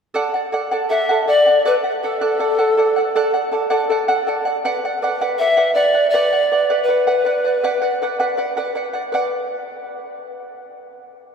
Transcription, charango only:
0.14 A4 D5 F#5
0.34 D5 F#5
0.52 A4 D5 F#5
0.71 A4 D5 F#5
0.90 A4 D5 F#5
1.09 A4 D5 F#5
1.27 A4 D5 F#5
1.46 D5 F#5
1.65 A4 D5 F#5
1.84 D5 F#5
2.03 A4 D5 F#5
2.21 A4 D5 F#5
2.39 A4 D5 F#5
2.59 A4 D5 F#5
2.77 A4 D5 F#5
2.96 D5 F#5
3.16 A4 D5 F#5
3.34 D5 F#5
3.52 A4 D5 F#5
3.70 A4 D5 F#5
3.90 A4 D5 F#5
4.08 A4 D5 F#5
4.27 A4 D5 F#5
4.45 D5 F#5
4.65 B4 D5 F#5
4.85 D5 F#5
5.02 B4 D5 F#5
5.21 B4 D5 F#5
5.40 B4 D5 F#5
5.57 B4 D5 F#5
5.75 B4 D5 F#5
5.95 D5 F#5
6.14 B4 D5 F#5
6.32 D5 F#5
6.52 B4 D5 F#5
6.70 B4 D5 F#5
6.88 B4 D5 F#5
7.07 B4 D5 F#5
7.25 B4 D5 F#5
7.44 D5 F#5
7.64 B4 D5 F#5
7.82 D5 F#5
8.02 B4 D5 F#5
8.20 B4 D5 F#5
8.37 B4 D5 F#5
8.57 B4 D5 F#5
8.75 B4 D5 F#5
8.93 D5 F#5
9.12 B4 D5 F#5

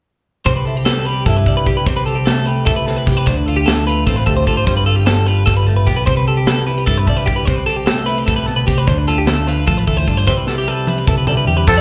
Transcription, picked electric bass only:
0.46 C2
1.26 G2
1.47 C2
1.67 C2
1.87 C2
2.67 C2
3.07 C2
3.27 D2
4.07 A1
4.27 D2
4.47 G#1
4.67 G1
5.47 G1
5.87 B1
6.07 C2
6.87 G2
7.08 C2
7.27 C2
7.47 C2
8.28 C2
8.68 C2
8.88 D2
9.68 A1
9.88 D2
10.08 G2
10.28 C2
11.08 C2
11.47 E2
11.68 F2

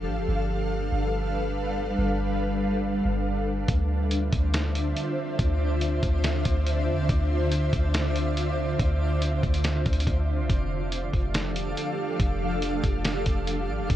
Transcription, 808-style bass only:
0.07 A1
0.18 F1
0.28 G1
0.92 G1
1.98 G1
3.05 G1
3.69 D2
4.33 D2
5.39 D2
6.03 D2
6.46 D2
6.88 F2
6.98 D2
7.09 D2
7.73 D2
8.79 D2
9.43 D2
9.86 D2
10.07 D2
10.39 C2
10.50 F1
11.13 F1
12.20 F1
12.84 F1
13.26 F1
13.69 A1
13.79 F1
13.90 G1

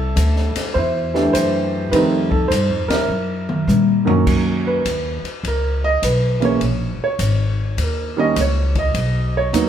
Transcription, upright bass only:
Already playing: C2
0.16 D2
0.56 muted upright bass stroke
0.75 E2
1.34 F#2
1.92 F2
2.50 G2
2.69 F2
2.89 D#2
3.08 F#2
3.67 A#2
4.26 F#2
4.85 D#2
5.23 muted upright bass stroke
5.43 C#2
6.02 B1
6.61 A#1
6.99 muted upright bass stroke
7.19 G#1
7.77 D#2
8.36 C#2
8.94 B1
9.53 D#2

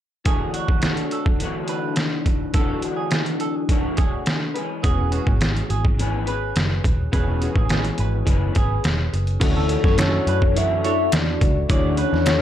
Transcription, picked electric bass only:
4.84 E1
5.27 G#1
5.70 G#1
6.57 F#1
6.85 D#1
7.13 E1
7.56 A1
7.99 G#1
8.27 F#1
8.56 G#1
8.85 E1
9.14 F#1
9.42 D2
9.84 F#2
10.27 F#2
11.13 E2
11.42 C#2
11.70 D2
12.13 E2

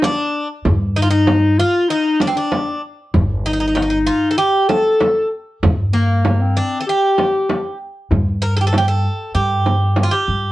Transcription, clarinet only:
0.03 D4
0.97 D#4
1.10 D#4
1.58 F4
1.89 D#4
2.20 D4
2.35 D4
3.45 D#4
4.38 G4
4.68 A4
5.93 A#3
6.41 C4
6.87 G4

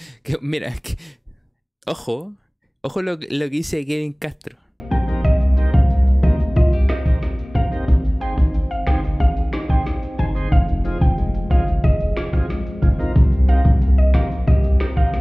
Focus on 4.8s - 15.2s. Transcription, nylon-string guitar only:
Already playing: C3 A#3 C4 G4
4.91 C4
5.24 C3
5.58 C4
5.90 A#3
6.23 C4
6.56 F4
6.73 G4
6.89 C4
7.22 A#3
7.55 C4
8.21 D#4
8.54 C4
8.87 D#4
9.20 G#4
9.53 D#4
9.86 C4
10.19 D#4
10.52 F2
10.85 C4
11.18 G#3
11.51 C4
11.84 G#4
12.17 C4
12.50 G#3
12.83 C4
13.16 C3
13.49 C4
13.82 A#3
14.15 C4
14.48 G4
14.81 C4
15.13 A#3

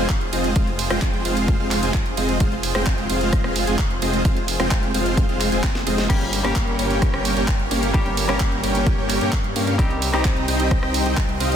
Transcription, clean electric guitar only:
6.09 G3 A#3 C#4 G4
6.43 G3 A#3 C#4 G4
7.94 G3 A#3 C#4 G4
8.28 G3 A#3 C#4 G4
9.78 G3 C4 D#4 G4
10.12 G3 C4 D#4 G4

